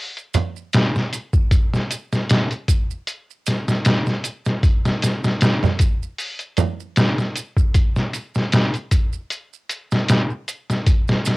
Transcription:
0.17 closed hi-hat soft
0.17 maracas soft
0.34 closed hi-hat medium
0.34 low conga medium
0.34 maracas medium
0.56 maracas soft
0.73 snare loud
0.73 closed hi-hat medium
0.73 maracas medium
0.95 snare soft
0.95 maracas soft
1.13 closed hi-hat medium
1.13 maracas medium
1.33 kick medium
1.33 maracas soft
1.51 kick loud
1.51 closed hi-hat medium
1.51 maracas medium
1.74 snare soft
1.74 maracas soft
1.91 closed hi-hat medium
1.91 maracas loud
2.12 snare soft
2.12 maracas soft
2.30 snare loud
2.30 closed hi-hat medium
2.30 maracas medium
2.51 closed hi-hat soft
2.51 maracas soft
2.68 kick medium
2.68 closed hi-hat medium
2.68 maracas loud
2.91 maracas soft
3.07 closed hi-hat medium
3.07 maracas medium
3.30 maracas soft
3.46 snare soft
3.46 closed hi-hat medium
3.46 maracas medium
3.68 snare medium
3.68 maracas soft
3.85 snare loud
3.85 closed hi-hat medium
3.85 maracas medium
4.06 snare soft
4.06 maracas soft
4.24 closed hi-hat medium
4.24 maracas loud
4.45 snare soft
4.45 maracas soft
4.63 kick loud
4.63 closed hi-hat medium
4.63 maracas medium
4.85 snare medium
4.85 maracas soft
5.02 snare medium
5.02 closed hi-hat medium
5.02 maracas loud
5.24 snare medium
5.24 maracas soft
5.41 snare loud
5.41 closed hi-hat medium
5.41 maracas medium
5.63 snare soft
5.63 low conga medium
5.63 maracas soft
5.79 kick loud
5.79 closed hi-hat medium
5.79 maracas loud
6.03 maracas soft
6.18 open hi-hat medium
6.18 maracas soft
6.39 closed hi-hat soft
6.39 maracas soft
6.57 closed hi-hat medium
6.57 low conga medium
6.57 maracas medium
6.80 maracas soft
6.96 snare loud
6.96 closed hi-hat medium
6.96 maracas soft
7.18 snare soft
7.18 maracas soft
7.35 closed hi-hat medium
7.35 maracas loud
7.57 kick medium
7.57 maracas soft
7.74 kick loud
7.74 closed hi-hat medium
7.74 maracas medium
7.96 snare soft
7.96 maracas soft
8.13 closed hi-hat medium
8.13 maracas loud
8.35 snare soft
8.35 maracas soft
8.52 snare loud
8.52 closed hi-hat medium
8.52 maracas medium
8.74 closed hi-hat soft
8.74 maracas soft
8.91 kick medium
8.91 closed hi-hat medium
8.91 maracas loud
9.13 maracas soft
9.30 closed hi-hat medium
9.30 maracas soft
9.53 maracas soft
9.69 closed hi-hat medium
9.69 maracas medium
9.91 snare medium
9.91 maracas soft
10.08 snare loud
10.08 closed hi-hat medium
10.08 maracas medium
10.30 maracas soft
10.48 closed hi-hat medium
10.48 maracas loud
10.70 snare soft
10.70 maracas soft
10.87 kick loud
10.87 closed hi-hat medium
10.87 maracas medium
11.08 snare medium
11.08 maracas soft
11.25 snare medium
11.25 closed hi-hat medium
11.25 maracas loud

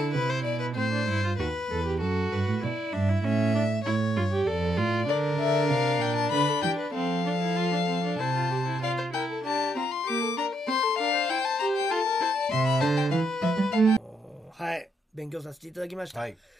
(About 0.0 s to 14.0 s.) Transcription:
0.00 0.16 D3 medium
0.00 0.76 E4 medium
0.00 0.13 A4 medium
0.14 0.46 C3 medium
0.14 0.31 B4 medium
0.30 0.44 C5 medium
0.44 0.78 B2 medium
0.44 0.59 D5 medium
0.59 0.66 B4 medium
0.75 1.09 A2 medium
0.75 0.91 C4 medium
0.75 1.37 C5 medium
0.92 1.07 D4 medium
1.08 1.38 G2 medium
1.08 1.24 E4 medium
1.24 1.30 F4 medium
1.38 1.47 D#2 medium
1.38 1.47 F#4 medium
1.38 1.97 B4 medium
1.70 2.03 E2 medium
1.70 1.85 A4 medium
1.86 2.01 G4 medium
2.00 2.31 F#2 medium
2.00 2.62 F#4 medium
2.00 2.33 A4 medium
2.32 2.47 G2 medium
2.32 2.64 B4 medium
2.48 2.54 A2 medium
2.63 2.71 B2 medium
2.63 2.95 E4 medium
2.63 2.94 D5 medium
2.92 3.24 G2 medium
2.92 3.10 D4 medium
2.92 3.22 E5 medium
3.09 3.26 E4 medium
3.23 3.84 A2 medium
3.23 3.54 C#4 medium
3.23 3.84 E5 medium
3.55 3.63 D4 medium
3.84 4.17 A2 medium
3.84 3.94 E4 medium
3.84 4.45 C#5 medium
4.16 4.47 G2 medium
4.16 4.23 F4 medium
4.31 4.49 G4 medium
4.47 4.79 F2 medium
4.47 4.79 A4 medium
4.47 5.10 D5 medium
4.77 5.10 A2 medium
4.77 5.08 F4 medium
5.08 5.38 D3 medium
5.08 6.90 D4 medium
5.08 6.32 A#4 medium
5.08 5.17 D5 medium
5.39 5.72 D3 medium
5.39 5.68 E5 medium
5.69 6.01 C3 medium
5.69 6.02 F5 medium
6.00 6.31 A#2 medium
6.00 6.16 G5 medium
6.16 6.31 A5 medium
6.31 6.39 D3 medium
6.31 6.50 B4 medium
6.31 6.62 B5 medium
6.49 6.62 A4 medium
6.62 6.71 E3 medium
6.62 6.78 G4 medium
6.62 6.70 G5 medium
6.79 6.94 B4 medium
6.93 8.17 F3 medium
6.93 7.25 C4 medium
6.93 8.21 A4 medium
6.93 8.17 F5 medium
7.26 7.32 D4 medium
7.42 7.58 E4 medium
7.57 7.72 F4 medium
7.72 7.79 D4 soft
7.88 8.03 C4 medium
8.04 8.21 D4 medium
8.19 8.81 C3 medium
8.19 8.34 E4 medium
8.19 8.82 C5 medium
8.19 8.81 A5 medium
8.35 8.50 F4 medium
8.51 8.57 G4 medium
8.66 8.82 E4 medium
8.82 9.11 F4 medium
8.82 8.88 D5 medium
8.82 8.91 F5 medium
8.97 9.04 C5 medium
9.13 9.44 E4 medium
9.13 9.29 A#4 medium
9.13 9.22 G5 medium
9.30 9.45 A4 medium
9.44 9.75 D4 medium
9.44 9.78 G4 medium
9.44 9.75 A5 medium
9.76 9.84 C4 medium
9.76 10.06 F4 medium
9.76 9.93 A#5 medium
9.91 10.08 C6 medium
10.06 10.37 A#3 medium
10.06 10.21 G4 medium
10.06 10.37 D6 medium
10.21 10.28 A4 medium
10.37 10.45 D4 medium
10.37 10.54 A#4 medium
10.37 10.46 A#5 medium
10.52 10.69 D5 medium
10.67 10.75 C4 medium
10.67 10.84 C5 medium
10.67 10.98 C6 medium
10.83 11.00 A4 medium
10.98 11.29 D4 medium
10.98 11.13 A#4 medium
10.98 11.30 F5 medium
11.14 11.89 C5 medium
11.29 11.37 E4 medium
11.29 11.46 G5 medium
11.44 11.59 A5 medium
11.59 11.89 G4 medium
11.59 11.66 A#5 medium
11.76 11.92 G5 medium
11.90 11.98 F4 medium
11.90 12.06 A4 medium
11.90 12.51 A5 medium
12.07 12.23 A#4 medium
12.21 12.29 E4 medium
12.21 12.36 C5 medium
12.37 12.53 D5 medium
12.51 12.83 C3 medium
12.51 12.82 E5 medium
12.51 12.66 C6 medium
12.67 12.80 B5 medium
12.81 13.11 D3 medium
12.81 13.12 C5 medium
12.81 12.87 A5 medium
12.97 13.03 G5 medium
13.11 13.20 E3 medium
13.11 13.75 B4 medium
13.11 13.19 F5 medium
13.42 13.48 F3 medium
13.42 13.50 E5 medium
13.57 13.63 G3 medium
13.72 13.97 A3 loud
13.72 13.97 A4 medium
13.72 13.78 F5 medium
13.87 13.97 G5 medium

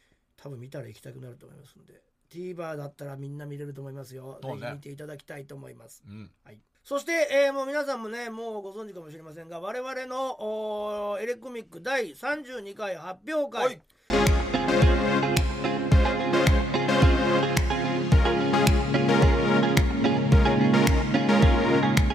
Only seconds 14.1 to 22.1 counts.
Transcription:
14.10 22.14 C#3 medium
14.10 22.14 G#3 medium
14.10 14.38 G#3 medium
14.10 14.38 C#4 medium
14.10 20.28 F4 medium
14.10 14.38 F4 medium
14.10 14.38 G#4 medium
14.10 18.08 C5 medium
14.10 muted clean electric guitar stroke soft
14.10 impact medium
14.27 finger snap loud
14.27 kick loud
14.40 muted clean electric guitar stroke medium
14.54 14.74 C4 medium
14.54 14.68 F4 medium
14.54 14.66 G#4 loud
14.68 15.18 G#3 medium
14.68 15.18 C#4 medium
14.68 15.18 F4 medium
14.68 15.18 C5 loud
14.68 muted clean electric guitar stroke soft
14.81 15.02 C4 medium
14.81 14.95 F4 medium
14.81 14.94 G#4 medium
14.81 kick loud
14.95 muted clean electric guitar stroke soft
15.09 muted clean electric guitar stroke soft
15.23 15.39 C4 soft
15.23 15.39 F4 medium
15.23 15.39 G#4 medium
15.37 finger snap loud
15.37 kick medium
15.50 muted clean electric guitar stroke medium
15.64 15.84 C4 medium
15.64 15.78 F4 medium
15.64 15.77 G#4 medium
15.78 muted clean electric guitar stroke soft
15.91 16.10 G#3 medium
15.91 16.10 C#4 medium
15.91 16.11 F4 medium
15.91 16.11 C5 medium
15.91 muted clean electric guitar stroke soft
15.91 kick loud
16.05 16.18 C4 medium
16.05 16.19 F4 medium
16.05 16.19 G#4 medium
16.19 16.35 C4 medium
16.19 16.33 F4 medium
16.19 16.32 G#4 medium
16.33 16.58 G#3 medium
16.33 16.58 C#4 medium
16.33 16.58 F4 medium
16.33 16.58 C5 medium
16.33 muted clean electric guitar stroke soft
16.47 finger snap loud
16.47 kick loud
16.60 muted clean electric guitar stroke soft
16.74 16.94 C4 medium
16.74 16.88 F4 medium
16.74 16.87 G#4 loud
16.88 17.38 G#3 medium
16.88 17.38 C#4 medium
16.88 17.38 F4 medium
16.88 17.38 C5 loud
16.88 muted clean electric guitar stroke soft
17.01 17.22 C4 medium
17.01 17.15 F4 medium
17.01 17.14 G#4 medium
17.01 kick loud
17.15 muted clean electric guitar stroke soft
17.29 muted clean electric guitar stroke soft
17.43 17.55 C4 soft
17.43 17.56 F4 medium
17.43 17.57 G#4 medium
17.57 finger snap loud
17.57 kick medium
17.70 17.83 C4 medium
17.70 17.84 F4 medium
17.70 17.84 G#4 medium
17.84 18.00 C4 medium
17.84 17.98 F4 medium
17.84 17.97 G#4 medium
17.98 muted clean electric guitar stroke soft
18.12 18.31 G#3 medium
18.12 22.14 A#3 medium
18.12 18.31 C#4 medium
18.12 18.31 F4 medium
18.12 18.31 A#4 medium
18.12 muted clean electric guitar stroke soft
18.12 kick loud
18.25 18.38 C#4 medium
18.25 18.39 F4 medium
18.25 18.39 G#4 medium
18.39 18.55 C#4 medium
18.39 18.53 F4 medium
18.39 18.52 G#4 medium
18.53 18.78 G#3 medium
18.53 18.78 C#4 medium
18.53 18.78 F4 medium
18.53 18.78 G#4 medium
18.53 muted clean electric guitar stroke medium
18.67 finger snap loud
18.67 kick loud
18.80 muted clean electric guitar stroke soft
18.94 19.15 C#4 medium
18.94 19.08 F4 medium
18.94 19.07 G#4 medium
19.08 19.58 G#3 medium
19.08 19.58 C#4 medium
19.08 19.58 F4 medium
19.08 19.59 A#4 loud
19.08 muted clean electric guitar stroke soft
19.22 19.42 C#4 medium
19.22 19.35 F4 medium
19.22 19.34 G#4 loud
19.22 kick loud
19.35 muted clean electric guitar stroke soft
19.49 muted clean electric guitar stroke soft
19.63 19.80 C#4 medium
19.63 19.79 F4 medium
19.63 19.79 G#4 medium
19.77 finger snap loud
19.77 kick medium
19.91 muted clean electric guitar stroke medium
20.04 20.25 C#4 medium
20.04 20.18 F4 medium
20.04 20.17 G#4 loud
20.18 muted clean electric guitar stroke soft
20.32 20.51 G#3 medium
20.32 20.51 C#4 medium
20.32 22.14 D#4 medium
20.32 20.51 F4 medium
20.32 20.51 A#4 medium
20.32 muted clean electric guitar stroke soft
20.32 kick loud
20.45 20.58 C#4 medium
20.45 20.59 F4 medium
20.45 20.60 G#4 medium
20.59 20.75 C#4 medium
20.59 20.73 F4 medium
20.59 20.72 G#4 medium
20.73 20.98 G#3 medium
20.73 20.98 C#4 medium
20.73 20.99 F4 medium
20.73 20.99 A#4 loud
20.73 muted clean electric guitar stroke soft
20.87 finger snap loud
20.87 kick loud
21.01 muted clean electric guitar stroke soft
21.14 21.35 C#4 medium
21.14 21.28 F4 medium
21.14 21.27 G#4 medium
21.28 21.78 G#3 medium
21.28 21.79 C#4 medium
21.28 21.79 F4 medium
21.28 21.79 A#4 loud
21.28 muted clean electric guitar stroke soft
21.42 21.62 C#4 medium
21.42 21.55 F4 medium
21.42 21.54 G#4 medium
21.42 kick loud
21.55 muted clean electric guitar stroke soft
21.69 muted clean electric guitar stroke soft
21.83 21.95 C#4 soft
21.83 21.96 F4 medium
21.83 21.97 G#4 medium
21.97 finger snap loud
21.97 muted clean electric guitar stroke soft
21.97 kick loud
22.10 22.14 F4 medium
22.10 22.14 G#4 medium

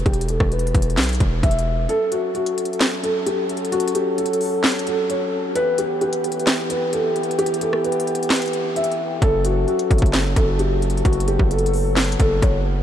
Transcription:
0.06 0.39 E1 loud
0.06 0.25 G4 loud
0.06 kick loud
0.06 closed hi-hat medium
0.13 closed hi-hat medium
0.21 closed hi-hat medium
0.28 0.48 A4 medium
0.28 closed hi-hat medium
0.40 0.73 E1 loud
0.40 kick medium
0.40 cross-stick loud
0.52 1.39 B4 medium
0.52 closed hi-hat soft
0.59 closed hi-hat medium
0.67 closed hi-hat medium
0.75 0.99 E1 loud
0.75 kick medium
0.75 closed hi-hat medium
0.82 closed hi-hat medium
0.90 closed hi-hat medium
0.97 1.19 B1 loud
0.97 snare loud
0.97 clap medium
0.97 closed hi-hat medium
1.03 closed hi-hat medium
1.05 closed hi-hat soft
1.09 closed hi-hat medium
1.13 closed hi-hat soft
1.15 closed hi-hat medium
1.20 1.42 E1 loud
1.20 kick medium
1.20 closed hi-hat medium
1.43 1.87 E1 loud
1.43 1.86 E5 medium
1.43 kick loud
1.43 closed hi-hat medium
1.51 closed hi-hat medium
1.59 closed hi-hat medium
1.89 5.52 F#3 medium
1.89 5.52 C#4 medium
1.89 2.08 A4 loud
1.89 5.52 A4 medium
1.89 closed hi-hat medium
2.12 2.31 F#4 medium
2.12 closed hi-hat medium
2.35 3.00 F#4 medium
2.35 closed hi-hat soft
2.46 closed hi-hat medium
2.58 closed hi-hat medium
2.65 closed hi-hat medium
2.73 closed hi-hat soft
2.81 snare loud
2.81 clap medium
2.81 closed hi-hat medium
3.04 3.22 A4 medium
3.04 closed hi-hat medium
3.26 3.45 G4 medium
3.26 closed hi-hat medium
3.49 closed hi-hat soft
3.57 closed hi-hat medium
3.65 closed hi-hat medium
3.72 3.91 F#4 loud
3.72 closed hi-hat medium
3.80 closed hi-hat medium
3.88 closed hi-hat medium
3.95 4.14 G4 medium
3.95 closed hi-hat medium
4.18 4.83 A4 medium
4.18 closed hi-hat medium
4.26 closed hi-hat medium
4.33 closed hi-hat medium
4.41 open hi-hat medium
4.64 snare loud
4.64 clap medium
4.64 closed hi-hat medium
4.72 closed hi-hat medium
4.79 closed hi-hat medium
4.87 5.06 A4 medium
4.87 closed hi-hat medium
5.10 5.29 C#5 medium
5.10 closed hi-hat medium
5.55 9.18 E3 medium
5.55 9.18 B3 medium
5.55 9.18 G4 medium
5.55 5.74 B4 loud
5.55 closed hi-hat medium
5.78 5.97 G4 medium
5.78 closed hi-hat medium
6.01 6.66 G4 medium
6.01 closed hi-hat soft
6.13 closed hi-hat medium
6.24 closed hi-hat medium
6.32 closed hi-hat medium
6.39 closed hi-hat soft
6.47 snare loud
6.47 clap medium
6.47 closed hi-hat medium
6.70 6.89 B4 medium
6.70 closed hi-hat medium
6.93 7.12 A4 medium
6.93 closed hi-hat medium
7.16 closed hi-hat soft
7.23 closed hi-hat medium
7.31 closed hi-hat medium
7.39 7.57 G4 loud
7.39 closed hi-hat medium
7.46 closed hi-hat medium
7.54 closed hi-hat medium
7.61 7.80 A4 medium
7.61 closed hi-hat medium
7.73 cross-stick medium
7.84 8.72 B4 medium
7.84 closed hi-hat soft
7.92 closed hi-hat medium
8.00 closed hi-hat medium
8.07 closed hi-hat medium
8.15 closed hi-hat medium
8.23 closed hi-hat medium
8.30 snare loud
8.30 clap medium
8.30 closed hi-hat medium
8.36 closed hi-hat medium
8.38 closed hi-hat soft
8.42 closed hi-hat medium
8.46 closed hi-hat soft
8.48 closed hi-hat medium
8.53 closed hi-hat medium
8.76 9.19 E5 medium
8.76 closed hi-hat medium
8.84 closed hi-hat medium
8.92 closed hi-hat medium
9.22 9.66 F#1 loud
9.22 12.82 F#3 medium
9.22 11.03 C#4 medium
9.22 9.41 A4 loud
9.22 12.82 A4 medium
9.22 kick loud
9.22 closed hi-hat medium
9.45 9.64 F#4 medium
9.45 closed hi-hat medium
9.68 10.32 F#4 medium
9.68 closed hi-hat soft
9.79 closed hi-hat medium
9.91 10.02 F#1 loud
9.91 kick medium
9.91 closed hi-hat medium
9.98 10.35 F#1 loud
9.98 kick medium
9.98 closed hi-hat medium
10.06 closed hi-hat soft
10.13 snare loud
10.13 clap medium
10.13 closed hi-hat medium
10.36 11.02 F#1 loud
10.36 10.55 A4 medium
10.36 kick medium
10.36 closed hi-hat medium
10.59 10.78 G4 medium
10.59 closed hi-hat medium
10.82 closed hi-hat soft
10.90 closed hi-hat medium
10.97 closed hi-hat medium
11.05 11.38 F#1 loud
11.05 12.82 B3 medium
11.05 11.24 F#4 loud
11.05 kick loud
11.05 closed hi-hat medium
11.13 closed hi-hat medium
11.20 closed hi-hat medium
11.28 11.47 G4 medium
11.28 closed hi-hat medium
11.39 12.16 F#1 loud
11.39 kick medium
11.51 12.16 A4 medium
11.51 closed hi-hat medium
11.59 closed hi-hat medium
11.66 closed hi-hat medium
11.73 open hi-hat medium
11.97 snare loud
11.97 clap medium
11.97 closed hi-hat medium
12.04 closed hi-hat medium
12.12 closed hi-hat medium
12.20 12.42 F#1 loud
12.20 12.38 A4 medium
12.20 kick medium
12.20 closed hi-hat medium
12.42 12.82 F#1 loud
12.42 12.61 C#5 medium
12.42 kick loud
12.42 closed hi-hat medium

